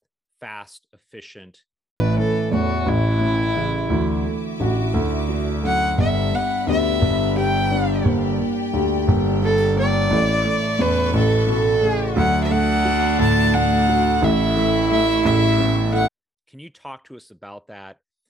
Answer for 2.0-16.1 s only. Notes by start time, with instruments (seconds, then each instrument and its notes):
Already playing: grand piano A1, steel-string acoustic guitar A2 E3 A3 C#4 E4, felt piano E3 C#4, fiddle B4
2.17 felt piano E3, fiddle A4
2.51 grand piano E2, steel-string acoustic guitar A3 C#4 E4, felt piano A3, fiddle F#4
2.86 grand piano A1, steel-string acoustic guitar A2, felt piano E3, fiddle E4
3.21 steel-string acoustic guitar B2, felt piano C#4
3.55 steel-string acoustic guitar C#3, felt piano E3
3.89 steel-string acoustic guitar D2, grand piano D2, felt piano E3 F#4, string section F#4 E5 D6
4.25 felt piano A3
4.60 grand piano A1, steel-string acoustic guitar A3 E4 F#4, felt piano D4
4.93 steel-string acoustic guitar D2, grand piano D2, felt piano A3
5.28 steel-string acoustic guitar E2, felt piano F#4
5.63 steel-string acoustic guitar F#2, felt piano A3, fiddle F#5
5.98 grand piano G1, steel-string acoustic guitar G2, felt piano B3 G4, string section G4 D5 B5, fiddle E5
6.32 felt piano B3, fiddle F#5
6.66 grand piano D2, steel-string acoustic guitar B3 D4 G4, felt piano D4, fiddle E5
7.01 grand piano G1, felt piano B3
7.36 felt piano G4, steel-string acoustic guitar G4, fiddle G5
7.70 felt piano B3, steel-string acoustic guitar D4
8.03 grand piano G1, steel-string acoustic guitar G2, felt piano A#3 G4, string section G5
8.39 felt piano A#3
8.73 grand piano D2, steel-string acoustic guitar A#3 D4 G4, felt piano D4
9.08 grand piano G1, felt piano A#3
9.42 steel-string acoustic guitar E4, felt piano G4, fiddle A4
9.58 steel-string acoustic guitar G4
9.76 felt piano A#3, steel-string acoustic guitar D4, fiddle D5
10.09 grand piano A1, steel-string acoustic guitar A2, felt piano E3 A4, string section A4 E5 C#6
10.45 felt piano A3
10.79 grand piano E2, felt piano C#4, steel-string acoustic guitar E4 A4, fiddle B4
11.12 grand piano A1, steel-string acoustic guitar A2, felt piano A3, fiddle A4
11.47 steel-string acoustic guitar B2, felt piano A4, fiddle A4
11.81 steel-string acoustic guitar C#3, felt piano A3
12.15 steel-string acoustic guitar D2, grand piano D2, felt piano F#3 F#4, cello D4, string section A4 F#5 D6, fiddle F#5
12.44 fiddle E5
12.50 steel-string acoustic guitar D3, felt piano A3, fiddle F#5
12.85 steel-string acoustic guitar A3, felt piano F#4
13.19 grand piano D2, steel-string acoustic guitar A2, felt piano A3, fiddle A5
13.54 steel-string acoustic guitar A3, felt piano D4, fiddle F#5
13.88 felt piano F#4, steel-string acoustic guitar F#4
14.22 grand piano A1, steel-string acoustic guitar A2, felt piano E3 A4, cello E4, string section E5 C#6, fiddle E5
14.57 steel-string acoustic guitar E3, felt piano A3
14.90 steel-string acoustic guitar A3, felt piano A4, fiddle E5
15.25 grand piano A1, steel-string acoustic guitar E2, felt piano A3, fiddle E5
15.59 steel-string acoustic guitar A3, felt piano C#4
15.93 steel-string acoustic guitar E4, felt piano A4, fiddle F#5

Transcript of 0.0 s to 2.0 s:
fast, efficient.